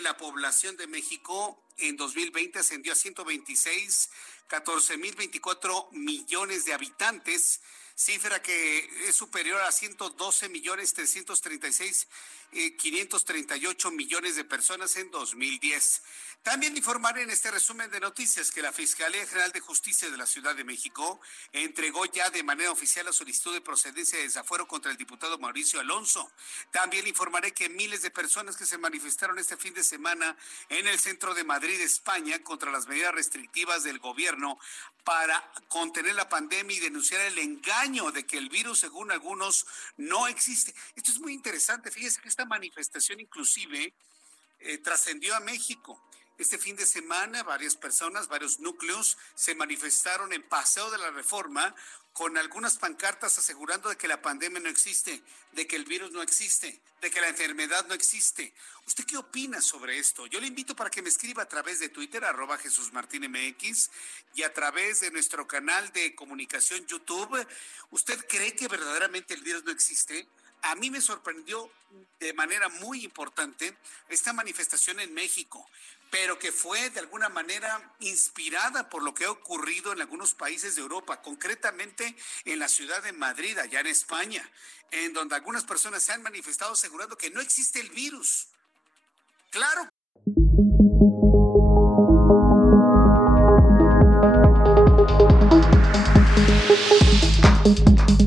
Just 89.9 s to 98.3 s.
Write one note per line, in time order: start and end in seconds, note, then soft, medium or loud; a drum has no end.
90.15 96.58 G#2 medium
90.15 96.58 G#3 medium
90.15 96.58 B3 medium
90.15 closed hi-hat medium
90.27 90.33 G#3 medium
90.27 closed hi-hat medium
90.31 96.58 D#5 medium
90.37 90.48 G#1 medium
90.37 90.44 E4 medium
90.37 open hi-hat loud
90.48 90.58 G#1 medium
90.48 96.58 G#5 medium
90.48 closed hi-hat medium
90.57 90.69 G#3 medium
90.57 96.58 G#4 medium
90.57 closed hi-hat medium
90.70 90.80 G#1 medium
90.70 closed hi-hat medium
90.80 90.87 G#3 medium
90.80 open hi-hat loud
90.91 91.01 G#1 medium
90.91 closed hi-hat medium
91.01 91.08 G#3 loud
91.01 closed hi-hat medium
91.13 closed hi-hat medium
91.22 91.33 G#1 medium
91.22 91.29 G#3 medium
91.22 open hi-hat loud
91.34 91.44 G#1 medium
91.34 91.43 G#3 medium
91.34 closed hi-hat medium
91.44 closed hi-hat medium
91.55 91.65 G#1 medium
91.55 91.59 G#4 medium
91.55 closed hi-hat medium
91.65 91.76 G#1 loud
91.65 open hi-hat loud
91.77 91.87 G#1 medium
91.77 91.83 G#4 medium
91.77 closed hi-hat soft
91.87 closed hi-hat medium
91.98 92.04 G#3 medium
91.98 closed hi-hat soft
92.08 92.19 G#1 loud
92.08 92.15 E4 medium
92.08 open hi-hat loud
92.19 92.29 G#1 medium
92.19 closed hi-hat medium
92.30 92.40 G#3 loud
92.30 closed hi-hat medium
92.41 92.51 G#1 medium
92.41 closed hi-hat medium
92.51 92.58 G#3 loud
92.51 open hi-hat loud
92.62 92.72 G#1 medium
92.62 closed hi-hat medium
92.73 92.79 G#3 loud
92.73 closed hi-hat medium
92.84 closed hi-hat medium
92.94 93.05 G#1 loud
92.94 93.01 G#3 medium
92.94 open hi-hat loud
93.05 93.15 G#1 medium
93.05 93.15 G#3 medium
93.05 closed hi-hat medium
93.15 closed hi-hat medium
93.27 93.36 G#1 medium
93.27 93.30 G#4 medium
93.27 closed hi-hat medium
93.37 93.47 G#1 loud
93.37 open hi-hat loud
93.48 93.58 G#1 medium
93.48 93.54 G#4 medium
93.48 closed hi-hat medium
93.58 kick loud
93.58 closed hi-hat medium
93.58 riser medium
93.69 93.76 G#3 medium
93.69 closed hi-hat soft
93.80 93.90 G#1 loud
93.80 93.87 E4 medium
93.80 open hi-hat loud
93.91 94.01 G#1 medium
93.91 closed hi-hat medium
94.01 94.12 G#3 loud
94.01 kick loud
94.01 closed hi-hat medium
94.12 94.22 G#1 medium
94.12 closed hi-hat medium
94.22 94.29 G#3 loud
94.22 open hi-hat loud
94.34 94.44 G#1 medium
94.34 closed hi-hat medium
94.44 94.51 G#3 loud
94.44 kick loud
94.44 closed hi-hat medium
94.55 closed hi-hat medium
94.65 94.76 G#1 loud
94.65 94.72 G#3 medium
94.65 open hi-hat loud
94.77 94.87 G#1 medium
94.77 94.86 G#3 medium
94.77 closed hi-hat medium
94.87 kick loud
94.87 closed hi-hat medium
94.98 95.08 G#1 medium
94.98 95.02 G#4 medium
94.98 closed hi-hat medium
95.08 95.19 G#1 loud
95.08 open hi-hat loud
95.20 95.30 G#1 medium
95.20 95.26 G#4 medium
95.20 closed hi-hat medium
95.30 kick loud
95.30 closed hi-hat medium
95.41 95.47 G#3 medium
95.41 closed hi-hat soft
95.51 95.62 G#1 loud
95.51 95.58 E4 medium
95.51 open hi-hat loud
95.62 95.72 G#1 medium
95.62 closed hi-hat soft
95.73 95.83 G#3 loud
95.73 kick loud
95.73 closed hi-hat medium
95.84 95.94 G#1 medium
95.84 closed hi-hat medium
95.94 96.01 G#3 loud
95.94 open hi-hat loud
96.05 96.15 G#1 medium
96.05 closed hi-hat medium
96.15 96.22 G#3 loud
96.15 kick loud
96.15 closed hi-hat medium
96.27 closed hi-hat soft
96.37 96.48 G#1 loud
96.37 96.44 G#3 medium
96.37 open hi-hat loud
96.48 96.58 G#1 medium
96.48 96.57 G#3 medium
96.48 closed hi-hat medium
96.70 96.73 G#4 medium
96.91 96.97 G#4 medium
97.01 kick loud
97.01 closed hi-hat medium
97.01 crash loud
97.12 97.19 G#3 medium
97.12 closed hi-hat medium
97.23 97.33 G#1 medium
97.23 97.30 E4 medium
97.23 open hi-hat loud
97.34 97.44 G#1 medium
97.34 closed hi-hat medium
97.44 97.54 G#3 loud
97.44 kick loud
97.44 clap loud
97.44 closed hi-hat medium
97.55 97.65 G#1 medium
97.55 closed hi-hat medium
97.65 97.72 G#3 loud
97.65 open hi-hat loud
97.77 97.87 G#1 medium
97.77 closed hi-hat medium
97.87 97.94 G#3 loud
97.87 kick loud
97.87 closed hi-hat medium
97.98 clap soft
97.98 closed hi-hat medium
98.08 98.19 G#1 loud
98.08 98.15 G#3 medium
98.08 open hi-hat loud
98.20 98.27 G#1 medium
98.20 98.27 G#3 medium
98.20 closed hi-hat medium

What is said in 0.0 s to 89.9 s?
la población de México en 2020 ascendió a 126, 14 mil 24 millones de habitantes cifra que es superior a 112 millones 336 538 millones de personas en 2010. También informaré en este resumen de noticias que la Fiscalía General de Justicia de la Ciudad de México entregó ya de manera oficial la solicitud de procedencia de desafuero contra el diputado Mauricio Alonso. También informaré que miles de personas que se manifestaron este fin de semana en el centro de Madrid, España, contra las medidas restrictivas del gobierno para contener la pandemia y denunciar el engaño de que el virus, según algunos, no existe. Esto es muy interesante. Fíjese que esta manifestación inclusive eh, trascendió a México. Este fin de semana varias personas, varios núcleos se manifestaron en Paseo de la Reforma con algunas pancartas asegurando de que la pandemia no existe, de que el virus no existe, de que la enfermedad no existe. ¿Usted qué opina sobre esto? Yo le invito para que me escriba a través de Twitter, arroba Jesús Martín MX, y a través de nuestro canal de comunicación YouTube. ¿Usted cree que verdaderamente el virus no existe? A mí me sorprendió de manera muy importante esta manifestación en México, pero que fue de alguna manera inspirada por lo que ha ocurrido en algunos países de Europa, concretamente en la ciudad de Madrid, allá en España, en donde algunas personas se han manifestado asegurando que no existe el virus. Claro